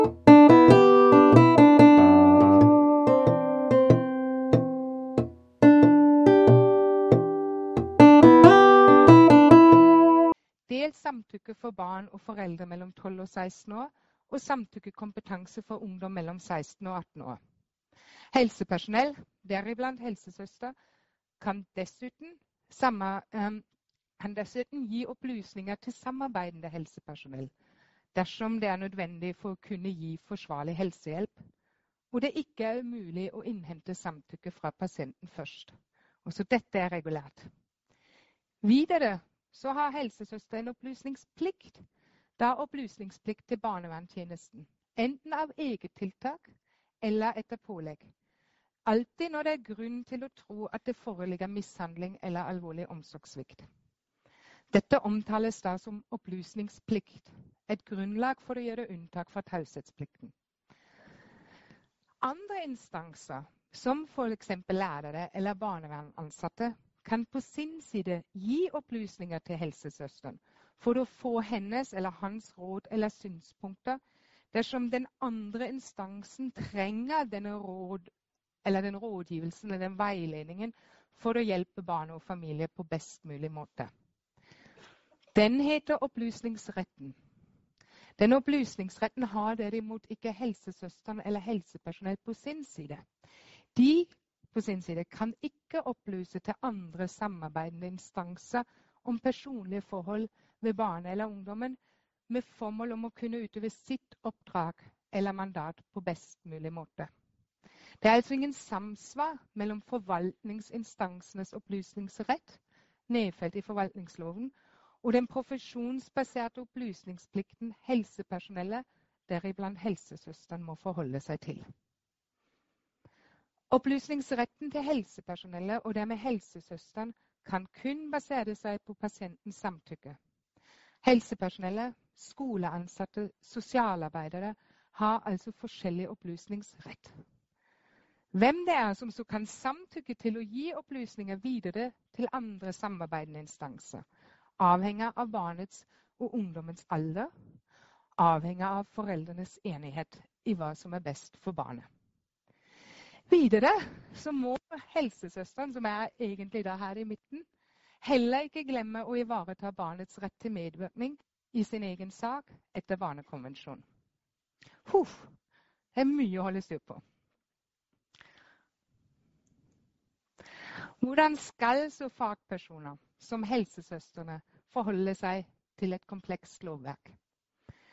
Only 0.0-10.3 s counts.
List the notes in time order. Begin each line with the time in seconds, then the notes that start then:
0.04 E2
0.27 D4
0.49 B3 E4
0.68 E3 G4
1.12 D4
1.32 B2 E4
1.58 D4
1.79 D4
1.97 F#2
2.40 G2
2.61 A2
3.07 C4
3.27 E3
3.71 C4
3.90 E3
4.53 E3
5.18 E2
5.62 D4
5.83 E3
6.26 G4
6.47 B2
7.12 E3
7.77 E2
8.00 D4
8.23 B3 E4
8.43 E3 G4
8.88 D4
9.07 B2 E4
9.30 D4
9.51 E4
9.72 E3